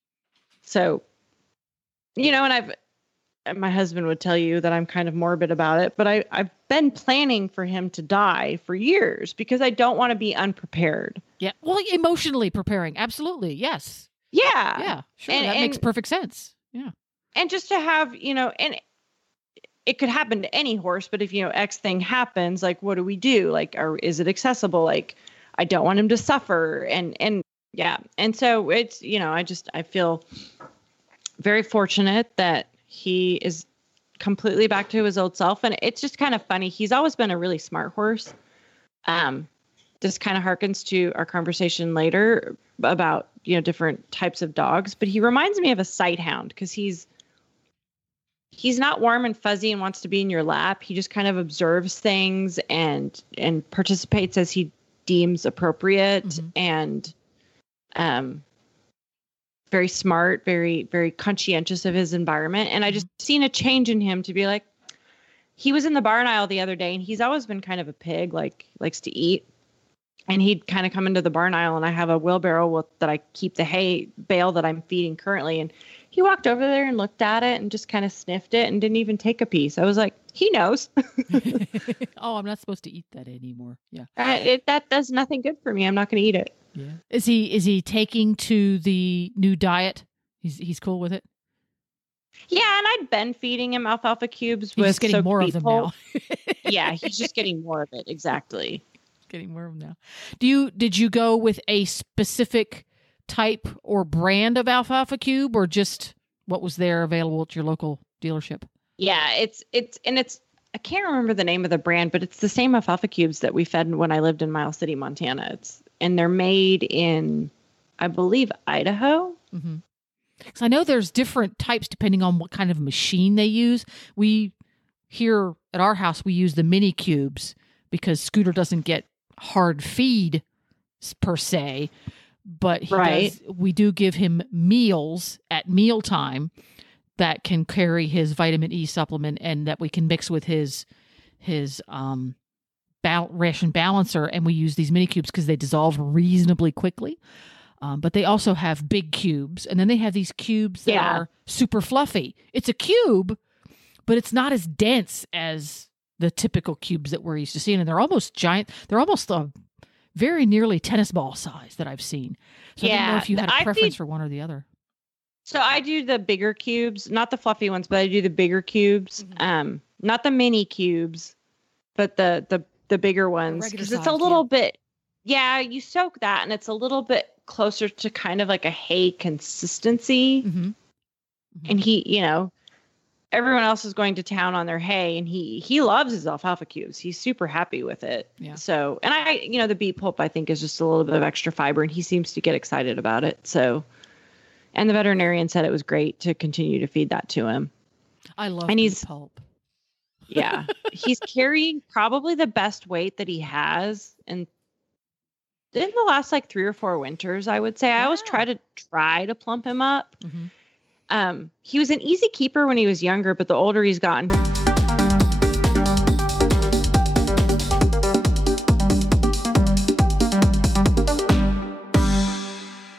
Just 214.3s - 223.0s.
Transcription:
<<
  \new Staff \with { instrumentName = "Synth stab" } { \time 4/4 \key g \minor \tempo 4 = 138 <bes d' g'>16 r8 <bes d' g'>16 r8 <bes d' g'>16 r8. <bes d' g'>16 r8 <bes d' g'>16 r8 | <bes d' g'>16 r8 <bes d' g'>16 r8 <bes d' g'>16 r8. <bes d' g'>16 r8 <bes d' g'>16 r8 | <bes d' g'>16 r8 <bes d' g'>16 r8 <bes d' g'>16 r8. <bes d' g'>16 r8 <bes d' g'>16 r8 | <bes d' g'>16 r8 <bes d' g'>16 r8 <bes d' g'>16 r4. <bes d' g'>16 r8 |
<b d' g'>16 r4 r16 <b d' g'>8 r2 | }
  \new Staff \with { instrumentName = "Analog synth lead" } { \clef bass \time 4/4 \key g \minor g16 r8 g'16 r16 bes16 g16 g16 r8 g'16 r16 bes16 g16 g16 r16 | r16 g'16 r16 bes16 g16 g16 r8 g'16 r16 bes16 g16 g16 r8 g'16 | r16 bes16 g16 g16 r8 g'16 r16 bes16 g16 g16 r8 g'16 r16 bes16 | g16 g16 r8 g'16 r16 bes16 g16 g16 r8 g16 r16 bes16 d'16 g'16 |
g16 r4 r16 g8 r2 | }
  \new Staff \with { instrumentName = "Sub bass" } { \clef bass \time 4/4 \key g \minor r16 g,,16 g,,16 g,,16 r16 g,,16 g,,16 g,,16 r16 g,,16 g,,16 g,,16 r16 g,,16 g,,16 g,,16 | r16 g,,16 g,,16 g,,16 r16 g,,16 g,,16 g,,16 r16 g,,16 g,,16 g,,16 r16 g,,16 g,,16 g,,16 | r1 | r1 |
r1 | }
  \new DrumStaff \with { instrumentName = "Drums" } \drummode { \time 4/4 <hh bd tamb>16 hh16 <hho tamb>16 hh16 <hh bd sn tamb>16 hh16 <hho tamb>16 hh16 <hh bd tamb>16 hh16 <hho bd sn tamb>16 hh16 <hh bd sn tamb>16 <hh sn>16 <hho tamb>16 hh16 | <hh bd tamb>16 hh16 <hho tamb>16 hh16 <hh bd sn tamb>16 <hh sn>16 <hho tamb>16 hh16 <hh bd tamb>16 hh16 <hho bd sn tamb>16 hh16 <hh bd sn tamb>16 hh16 <hho sn tamb>16 <hh sn>16 | <hh bd>16 hh16 hho16 hh16 <hh bd>16 hh16 hho16 hh16 <hh bd>16 hh16 <hho bd>16 hh16 <hh bd>16 hh16 hho16 hh16 | <hh bd>16 hh16 hho16 hh16 <hh bd>16 hh16 hho16 hh16 <hh bd>16 hh16 <hho bd>16 hh16 <hh bd>16 hh16 hho16 hh16 |
<bd sn>4 r8 <cymc bd>8 r4 r4 | }
>>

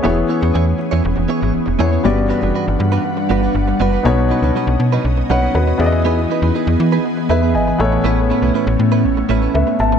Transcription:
<<
  \new Staff \with { instrumentName = "Grand piano" } { \time 4/4 \key e \major \tempo 4 = 120 << { r1 | r1 | r2 r8 <cis'' fis''>8 <fis' b'>4 | r2 r8 <b' e''>8 <dis'' gis''>4 |
r2. <b' e''>8 <e'' a''>8 | } \\ { <b e' fis' gis' cis''>2.~ <b e' fis' gis' cis''>8 <b e' gis' cis''>8 | <b fis' g' d''>1 | <b dis' fis' cis''>2.~ <b dis' fis' cis''>8 <b e' gis' d'' dis''>8~ | <b e' gis' d'' dis''>2.~ <b e' gis' d'' dis''>8 <b e' a' cis''>8~ |
<b e' a' cis''>2.~ <b e' a' cis''>8 r8 | } >> }
  \new Staff \with { instrumentName = "Grand piano" } { \clef bass \time 4/4 \key e \major e4. r2 r8 | g,4. r2 r8 | b,4. r2 e8~ | e4 r2 r8 a,8~ |
a,4 r2. | }
  \new Staff \with { instrumentName = "Clean electric guitar" } { \time 4/4 \key e \major <b e' gis' cis''>16 r16 <b e' gis' cis''>16 <b e' gis' cis''>16 <b e' gis' cis''>16 r8 <b e' gis' cis''>16 r8 <b e' gis' cis''>16 <b e' gis' cis''>16 r8 <b e' gis' cis''>16 <b e' gis' cis''>16 | <b d' fis' b'>16 r16 <b d' fis' b'>16 <b d' fis' b'>16 <b d' fis' b'>16 r8 <b d' fis' b'>16 r8 <b d' fis' b'>16 <b d' fis' b'>16 r8 <b d' fis' b'>16 <b d' fis' b'>16 | <fis cis' dis' b'>16 r16 <fis cis' dis' b'>16 <fis cis' dis' b'>16 <fis cis' dis' b'>16 r8 <fis cis' dis' b'>16 r8 <fis cis' dis' b'>16 <fis cis' dis' b'>16 r4 | <b dis' gis' b'>16 r16 <b dis' gis' b'>16 <b dis' gis' b'>16 <b dis' gis' b'>16 r8 <b dis' gis' b'>16 r8 <b dis' gis' b'>16 <b dis' gis' b'>16 r4 |
<a cis' e' b'>16 r16 <a cis' e' b'>16 <a cis' e' b'>16 <a cis' e' b'>16 r8 <a cis' e' b'>16 r8 <a cis' e' b'>16 <a cis' e' b'>16 r4 | }
  \new Staff \with { instrumentName = "Ambient pad" } { \time 4/4 \key e \major << { <e cis' gis'>1 | <g b' fis''>1 | <cis' dis''>2.~ <cis' dis''>8 <e gis'>8~ | <e gis'>2.~ <e gis'>8 cis'8~ |
cis'1 | } \\ { b1 | d'1 | b1~ | b2.~ b8 a8~ |
a1 | } >> }
  \new Staff \with { instrumentName = "FM bass" } { \clef bass \time 4/4 \key e \major e,,8 r16 e,16 e,8 r16 e,16 e,,16 e,,16 r16 gis,,16 r16 e,,16 e,8 | g,,8. fis,,16 r16 g,,16 g,8 r8 g,,8 g,,8 fis,,8 | b,,8. cis,16 r16 b,,16 b,8 b,,8 b,,8 dis,8 e,8~ | e,8. e,16 r16 e,16 e8 r8 e,8 gis,,8 a,,8 |
a,,8. b,,16 r16 a,,16 a,8 a,,8 a,,8 cis,16 r16 gis,,8 | }
>>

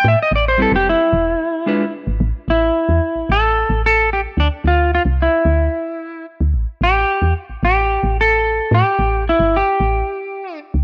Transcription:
<<
  \new Staff \with { instrumentName = "Electric slide guitar" } { \time 4/4 \key a \minor \tempo 4 = 111 e''16 dis''16 d''16 c''16 a'16 g'16 e'2 r8 | r8 e'4. a'4 a'8 g'8 | d'8 f'8 f'8 e'2 r8 | r8 g'4 r8 g'4 a'4 |
g'4 e'8 g'2 r8 | }
  \new Staff \with { instrumentName = "Clean electric guitar" } { \time 4/4 \key a \minor r4 <g c' e' b'>8 r4. <gis d' f' b'>8 r8 | r1 | r1 | r1 |
r1 | }
  \new Staff \with { instrumentName = "FM bass" } { \clef bass \time 4/4 \key a \minor a,16 r16 a,,8. f,,8 r16 e,,8 r4 r16 gis,,16 | a,,16 r16 a,,8 r16 e,16 r16 a,,16 a,,8. a,,4~ a,,16 | d,16 r16 d,8. c,8 r16 d,8 r4 r16 d,16 | a,,16 r16 a,,8 r16 e,16 r16 a,,16 a,,8. a,,4~ a,,16 |
a,16 r16 a,,8. g,,8 r16 a,,8 r4 r16 cis,16 | }
>>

